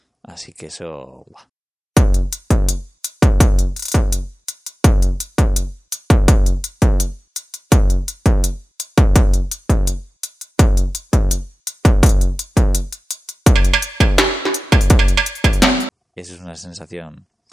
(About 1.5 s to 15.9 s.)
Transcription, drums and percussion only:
1.97 kick loud
1.97 closed hi-hat medium
2.14 closed hi-hat soft
2.33 closed hi-hat medium
2.50 kick medium
2.50 closed hi-hat soft
2.69 closed hi-hat medium
3.04 closed hi-hat medium
3.22 kick loud
3.22 closed hi-hat soft
3.40 kick loud
3.40 closed hi-hat medium
3.59 closed hi-hat soft
3.76 closed hi-hat soft
3.79 closed hi-hat soft
3.82 closed hi-hat soft
3.85 closed hi-hat soft
3.88 closed hi-hat medium
3.92 kick medium
3.92 closed hi-hat medium
3.95 closed hi-hat soft
4.12 closed hi-hat medium
4.48 closed hi-hat medium
4.66 closed hi-hat soft
4.84 kick loud
4.84 closed hi-hat medium
5.02 closed hi-hat soft
5.20 closed hi-hat medium
5.38 kick medium
5.38 closed hi-hat soft
5.56 closed hi-hat medium
5.92 closed hi-hat medium
6.10 kick loud
6.10 closed hi-hat soft
6.28 kick loud
6.28 closed hi-hat medium
6.46 closed hi-hat soft
6.64 closed hi-hat medium
6.82 kick medium
6.82 closed hi-hat soft
7.00 closed hi-hat medium
7.36 closed hi-hat medium
7.54 closed hi-hat soft
7.72 kick loud
7.72 closed hi-hat medium
7.90 closed hi-hat soft
8.08 closed hi-hat medium
8.26 kick medium
8.26 closed hi-hat soft
8.44 closed hi-hat medium
8.80 closed hi-hat medium
8.98 kick loud
8.98 closed hi-hat soft
9.16 kick loud
9.16 closed hi-hat medium
9.34 closed hi-hat soft
9.51 closed hi-hat medium
9.69 kick medium
9.69 closed hi-hat soft
9.87 closed hi-hat medium
10.23 closed hi-hat medium
10.41 closed hi-hat soft
10.59 kick loud
10.59 closed hi-hat medium
10.77 closed hi-hat soft
10.95 closed hi-hat medium
11.13 kick medium
11.13 closed hi-hat soft
11.31 closed hi-hat medium
11.67 closed hi-hat medium
11.85 kick medium
11.85 closed hi-hat soft
12.03 kick loud
12.03 closed hi-hat medium
12.06 closed hi-hat medium
12.09 closed hi-hat soft
12.21 closed hi-hat soft
12.39 closed hi-hat medium
12.57 kick medium
12.57 closed hi-hat soft
12.75 closed hi-hat medium
12.93 closed hi-hat soft
13.11 closed hi-hat medium
13.29 closed hi-hat soft
13.46 kick loud
13.46 closed hi-hat medium
13.56 struck metal medium
13.65 closed hi-hat soft
13.74 struck metal medium
13.82 closed hi-hat medium
14.00 kick medium
14.00 closed hi-hat soft
14.00 struck metal soft
14.18 snare loud
14.18 closed hi-hat medium
14.45 snare soft
14.54 closed hi-hat medium
14.72 kick loud
14.72 closed hi-hat soft
14.72 struck metal medium
14.81 open hi-hat medium
14.90 kick loud
14.90 closed hi-hat medium
14.99 struck metal medium
15.08 closed hi-hat soft
15.17 struck metal medium
15.26 closed hi-hat medium
15.35 open hi-hat soft
15.44 kick medium
15.44 closed hi-hat soft
15.44 struck metal medium
15.53 open hi-hat soft
15.62 snare loud
15.62 closed hi-hat medium
15.80 open hi-hat soft

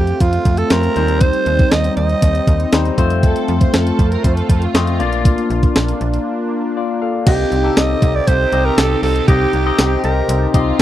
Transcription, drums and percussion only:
0.07 closed hi-hat soft
0.20 kick medium
0.20 closed hi-hat medium
0.33 closed hi-hat medium
0.45 kick medium
0.45 closed hi-hat medium
0.57 closed hi-hat medium
0.70 snare loud
0.70 closed hi-hat medium
0.83 closed hi-hat soft
0.96 closed hi-hat medium
1.08 closed hi-hat medium
1.21 kick loud
1.21 closed hi-hat medium
1.33 closed hi-hat medium
1.46 closed hi-hat medium
1.59 kick medium
1.59 closed hi-hat soft
1.72 snare loud
1.72 closed hi-hat medium
1.84 closed hi-hat medium
1.97 closed hi-hat medium
2.09 closed hi-hat soft
2.22 kick medium
2.22 closed hi-hat medium
2.35 closed hi-hat medium
2.47 kick medium
2.47 closed hi-hat medium
2.60 closed hi-hat medium
2.72 snare loud
2.72 closed hi-hat medium
2.85 closed hi-hat soft
2.98 kick medium
2.98 closed hi-hat medium
3.10 closed hi-hat medium
3.23 kick loud
3.23 closed hi-hat medium
3.36 closed hi-hat medium
3.48 closed hi-hat medium
3.61 kick medium
3.61 closed hi-hat soft
3.74 snare loud
3.74 closed hi-hat medium
3.87 closed hi-hat medium
3.99 kick medium
3.99 closed hi-hat medium
4.12 closed hi-hat soft
4.24 kick medium
4.24 closed hi-hat loud
4.37 closed hi-hat medium
4.49 kick medium
4.49 closed hi-hat medium
4.62 closed hi-hat medium
4.75 snare loud
4.75 closed hi-hat medium
4.87 closed hi-hat soft
5.00 closed hi-hat medium
5.13 closed hi-hat medium
5.25 kick loud
5.25 closed hi-hat medium
5.38 closed hi-hat medium
5.50 closed hi-hat medium
5.63 kick medium
5.63 closed hi-hat medium
5.76 snare loud
5.76 closed hi-hat medium
5.76 tambourine medium
5.88 closed hi-hat medium
6.01 closed hi-hat medium
6.14 closed hi-hat soft
7.27 kick loud
7.27 closed hi-hat medium
7.27 crash medium
7.52 closed hi-hat medium
7.77 snare loud
7.77 closed hi-hat medium
7.77 tambourine medium
8.02 kick loud
8.02 closed hi-hat medium
8.27 kick medium
8.27 closed hi-hat medium
8.52 closed hi-hat medium
8.78 snare loud
8.78 closed hi-hat medium
8.78 tambourine medium
9.03 open hi-hat medium
9.16 closed hi-hat medium
9.28 kick loud
9.28 closed hi-hat medium
9.53 closed hi-hat medium
9.78 snare loud
9.78 closed hi-hat medium
9.78 tambourine medium
10.04 closed hi-hat medium
10.29 closed hi-hat loud
10.54 kick medium
10.54 closed hi-hat medium

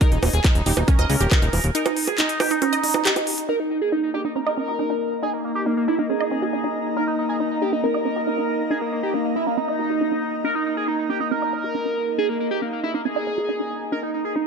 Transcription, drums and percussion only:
0.01 kick loud
0.01 closed hi-hat medium
0.12 closed hi-hat medium
0.23 open hi-hat loud
0.23 high bongo medium
0.34 closed hi-hat medium
0.44 kick loud
0.44 clap loud
0.44 closed hi-hat medium
0.44 high bongo soft
0.55 closed hi-hat medium
0.66 open hi-hat loud
0.77 closed hi-hat medium
0.77 high bongo medium
0.88 kick loud
0.88 closed hi-hat medium
0.99 closed hi-hat medium
0.99 high bongo soft
1.10 open hi-hat loud
1.20 closed hi-hat medium
1.31 kick loud
1.31 clap loud
1.31 closed hi-hat medium
1.31 high bongo medium
1.42 closed hi-hat medium
1.53 open hi-hat loud
1.53 high bongo soft
1.64 closed hi-hat medium
1.75 closed hi-hat medium
1.86 closed hi-hat medium
1.86 high bongo medium
1.97 open hi-hat loud
2.07 closed hi-hat medium
2.07 high bongo soft
2.18 clap loud
2.18 closed hi-hat medium
2.29 closed hi-hat medium
2.40 open hi-hat loud
2.40 high bongo medium
2.51 closed hi-hat medium
2.62 closed hi-hat medium
2.62 high bongo soft
2.73 closed hi-hat medium
2.84 open hi-hat loud
2.94 closed hi-hat medium
2.94 high bongo medium
3.05 clap loud
3.05 closed hi-hat medium
3.16 closed hi-hat medium
3.16 high bongo soft
3.27 open hi-hat loud
3.38 closed hi-hat medium

